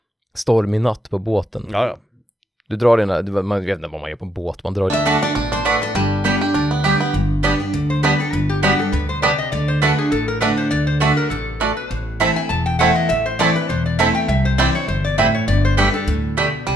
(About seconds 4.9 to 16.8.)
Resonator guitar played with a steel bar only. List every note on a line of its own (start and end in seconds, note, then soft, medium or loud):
4.93 5.21 E5 loud
5.23 5.50 D5 medium
5.52 5.65 C5 medium
5.66 5.81 B4 medium
5.82 5.94 A4 medium
5.95 6.80 G4 medium
7.90 8.03 C5 medium
8.04 8.20 B4 medium
8.20 8.33 A4 medium
8.33 8.49 B4 loud
8.49 8.62 G4 medium
8.63 8.79 F#4 medium
8.79 8.92 A4 medium
8.92 9.09 B4 medium
9.09 9.22 C5 medium
9.22 9.38 D5 medium
9.38 9.51 D#5 medium
9.52 9.68 D5 medium
9.68 9.81 C5 medium
9.82 9.98 B4 medium
9.98 10.11 G#4 medium
10.11 10.28 A4 medium
10.28 10.40 A#4 medium
10.41 10.57 B4 medium
10.57 10.70 C5 medium
10.71 10.86 D5 loud
10.87 11.00 C5 medium
11.00 11.17 B4 medium
11.17 11.30 A#4 medium
11.30 11.76 A4 medium
11.77 11.89 B4 medium
11.89 12.00 C5 medium
12.36 12.49 G#5 loud
12.49 12.65 A5 loud
12.66 12.79 G5 loud
12.79 12.96 F#5 loud
12.95 13.09 D#5 medium
13.09 13.25 E5 loud
13.26 13.39 C5 medium
13.39 13.55 D5 loud
13.56 13.69 B4 medium
13.69 13.85 C5 medium
13.86 13.98 D5 medium
13.99 14.15 E5 loud
14.15 14.28 G5 loud
14.28 14.45 E5 medium
14.45 14.58 C5 medium
14.58 14.75 D5 loud
14.75 14.88 C#5 medium
14.88 15.04 C5 medium
15.05 15.18 D5 loud
15.18 15.34 E5 loud
15.35 15.47 C#5 medium
15.48 15.64 D5 loud
15.65 15.77 C5 loud
15.77 15.94 B4 medium
15.94 16.34 A4 medium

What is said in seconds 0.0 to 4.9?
stormig natt på båten. ja, ja. Du drar dina, du, man vet inte vad man gör på en båt, man drar